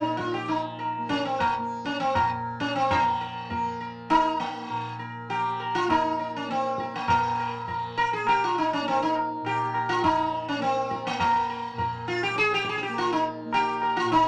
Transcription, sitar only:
0.00 0.17 D#4 medium
0.17 0.32 F4 medium
0.34 0.48 G4 medium
0.48 0.63 D#4 medium
0.79 1.07 A#4 soft
1.09 1.25 C#4 medium
1.25 1.41 C4 medium
1.40 1.54 A#3 medium
1.85 2.00 C#4 medium
2.00 2.14 C4 medium
2.15 2.29 A#3 medium
2.60 2.75 C#4 medium
2.76 2.91 C4 medium
2.91 3.77 A#3 medium
3.21 3.49 A#4 soft
3.50 3.78 A#4 soft
3.81 4.08 A#4 soft
4.10 4.38 D#4 loud
4.40 4.96 A#3 medium
4.99 5.27 A#4 soft
5.30 5.76 G4 medium
5.60 5.88 A#4 soft
5.75 5.90 F4 medium
5.90 6.36 D#4 medium
6.19 6.47 A#4 soft
6.36 6.50 C#4 medium
6.51 6.96 C4 medium
6.80 7.07 A#4 soft
6.96 7.09 A#3 medium
7.10 8.01 A#3 medium
7.39 7.66 A#4 soft
7.68 7.95 A#4 soft
7.97 8.13 A#4 medium
8.13 8.28 G#4 medium
8.29 8.43 G4 loud
8.44 8.58 F4 medium
8.58 8.72 D#4 medium
8.73 8.87 C#4 medium
8.88 9.02 C4 medium
9.02 9.15 D#4 medium
9.46 9.91 G4 medium
9.75 10.02 A#4 soft
9.89 10.03 F4 medium
10.04 10.48 D#4 medium
10.48 10.61 C#4 medium
10.62 11.07 C4 medium
10.90 11.18 A#4 soft
11.07 11.19 A#3 medium
11.20 12.11 A#3 medium
11.50 11.77 A#4 soft
11.78 12.06 A#4 soft
12.08 12.23 F4 medium
12.23 12.37 G4 loud
12.38 12.52 G#4 loud
12.54 12.68 G4 loud
12.69 12.76 G#4 medium
12.78 12.81 G#4 medium
12.83 12.97 G4 medium
12.98 13.12 F4 loud
13.12 13.25 D#4 medium
13.54 13.98 G4 loud
13.83 14.09 A#4 soft
13.97 14.10 F4 medium
14.12 14.28 D#4 loud

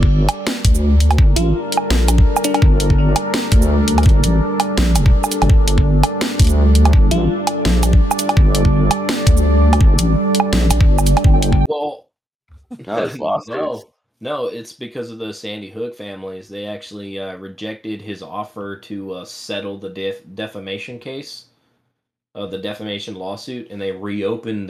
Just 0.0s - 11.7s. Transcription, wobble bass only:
0.00 0.28 G1 loud
0.65 1.17 D2 medium
1.18 1.35 G1 loud
1.36 1.53 A1 loud
1.90 2.25 A#1 medium
2.62 3.15 G1 loud
3.52 4.05 D2 medium
4.06 4.22 G1 loud
4.24 4.41 A1 loud
4.78 4.97 A#1 loud
4.96 5.12 F1 medium
5.42 5.49 G1 medium
5.49 6.02 G1 loud
6.40 6.92 D2 medium
6.93 7.10 G1 loud
7.11 7.28 A1 loud
7.65 8.00 A#1 loud
8.37 8.90 G1 loud
9.27 9.80 D2 medium
9.81 9.97 G1 loud
9.99 10.15 A1 loud
10.53 10.70 A#1 loud
10.70 10.82 A#1 loud
10.81 11.15 G1 medium
11.24 11.66 G1 loud

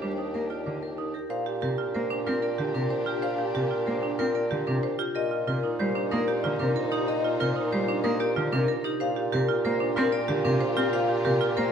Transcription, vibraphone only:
0.02 0.23 C5 medium
0.34 0.55 A#4 medium
0.50 0.71 D5 medium
0.82 1.03 A#4 medium
1.15 1.35 G4 medium
1.30 1.51 F5 medium
1.62 1.83 A#4 medium
1.94 2.15 C5 medium
2.27 2.48 A#4 medium
2.43 2.64 D5 medium
2.75 2.96 A#4 medium
3.07 3.28 G4 medium
3.23 3.44 F5 medium
3.55 3.76 A#4 medium
3.86 4.08 C5 medium
4.19 4.40 A#4 loud
4.35 4.56 D5 medium
4.67 4.88 A#4 medium
4.99 5.20 G4 medium
5.16 5.36 D#5 medium
5.48 5.68 A#4 medium
5.80 6.01 C5 medium
6.11 6.32 A#4 medium
6.28 6.48 D5 medium
6.59 6.81 A#4 medium
6.92 7.13 G4 medium
7.08 7.29 D#5 loud
7.40 7.61 A#4 medium
7.73 7.93 C5 medium
8.04 8.25 A#4 loud
8.20 8.41 D5 medium
8.53 8.73 A#4 loud
8.85 9.05 G4 medium
9.01 9.21 F5 loud
9.33 9.53 A#4 medium
9.65 9.86 C5 medium
9.97 10.18 A#4 loud
10.12 10.33 D5 medium
10.45 10.66 A#4 medium
10.77 10.98 G4 medium
10.93 11.14 F5 loud
11.25 11.46 A#4 medium
11.57 11.71 C5 medium

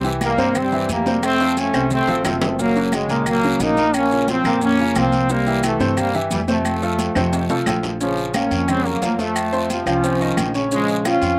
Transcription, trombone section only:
0.23 0.54 G3 medium
0.23 0.54 A#3 loud
0.57 0.90 G3 medium
0.57 0.90 C4 loud
0.91 1.22 G3 medium
0.91 1.22 A#3 medium
1.25 1.55 A3 medium
1.25 1.56 C4 loud
1.58 1.91 A3 medium
1.58 1.92 C#4 loud
1.92 2.23 A3 medium
1.92 2.23 C4 loud
2.25 2.56 A3 medium
2.25 2.57 C4 medium
2.59 2.90 F#3 medium
2.59 2.91 A#3 loud
2.94 3.27 C#3 medium
2.94 3.27 G#3 medium
3.27 3.58 F#3 medium
3.27 3.59 A#3 loud
3.61 3.94 A#3 medium
3.61 3.95 D#4 loud
3.95 4.28 A#3 medium
3.95 4.29 C#4 loud
4.30 4.60 F3 medium
4.30 4.61 C4 loud
4.63 4.94 A#3 medium
4.63 4.94 C#4 loud
4.96 5.30 F3 medium
4.96 5.30 C4 loud
5.31 5.64 G3 medium
5.31 5.64 A#3 loud
5.64 5.95 E3 medium
5.64 5.95 A3 medium
5.98 6.15 G3 medium
5.98 6.15 A#3 medium
6.33 6.40 E3 medium
6.33 6.40 G3 medium
6.50 7.63 F3 medium
6.50 7.64 A3 medium
8.01 8.33 C#3 medium
8.01 8.32 F3 medium
8.35 8.69 A#3 medium
8.35 8.69 C#4 medium
8.69 8.86 G#3 medium
8.69 8.86 C4 loud
8.85 9.20 F#3 medium
8.85 9.19 A#3 medium
9.20 9.70 F3 medium
9.20 9.70 A3 loud
9.71 9.86 C3 medium
9.71 9.86 F3 medium
9.88 10.51 F3 loud
9.88 10.51 C#4 medium
10.73 11.04 F3 medium
10.73 11.04 G#3 loud
11.06 11.38 C#4 medium
11.06 11.38 F4 loud

